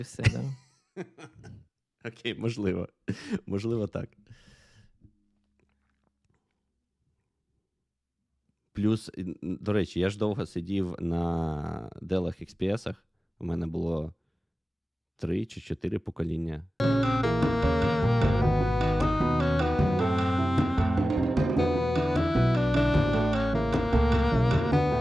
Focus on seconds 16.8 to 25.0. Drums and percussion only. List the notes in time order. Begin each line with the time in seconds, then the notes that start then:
16.83 high conga, high timbale
17.03 high conga, high timbale
17.23 high conga
17.42 high conga, high timbale, low timbale
17.62 high conga, high timbale
17.82 high conga, low conga, high timbale
18.02 high conga, low conga
18.22 high conga, high timbale, low timbale
18.42 high conga
18.61 high conga
18.81 high conga, high timbale
19.00 high conga, high timbale, low timbale
19.20 high conga
19.39 high conga, high timbale
19.59 high conga, high timbale
19.79 high conga, low timbale
19.99 high timbale
20.18 high conga, high timbale
20.38 high conga
20.58 high conga, high timbale, low timbale
20.78 high conga, high timbale
20.97 high conga, low conga, high timbale
21.10 high timbale
21.18 high conga
21.23 high timbale
21.37 high conga, low timbale
21.50 low timbale
21.57 high conga
21.63 low timbale
21.76 high conga
21.96 high conga, high timbale
22.16 high conga, high timbale, low timbale
22.36 high conga
22.55 high conga, high timbale
22.74 high conga, high timbale
22.94 high conga, low timbale
23.13 high timbale
23.33 high conga, high timbale
23.54 high conga
23.73 high conga, high timbale, low timbale
23.93 high conga, high timbale
24.12 high conga, low conga, high timbale
24.33 high conga
24.51 high conga, high timbale, low timbale
24.72 high conga
24.91 high conga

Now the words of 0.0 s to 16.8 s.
і все. Да. Окей, можливо. Можливо, так. Плюс, до речі, я ж довго сидів на Dell XPS. У мене було три чи чотири покоління.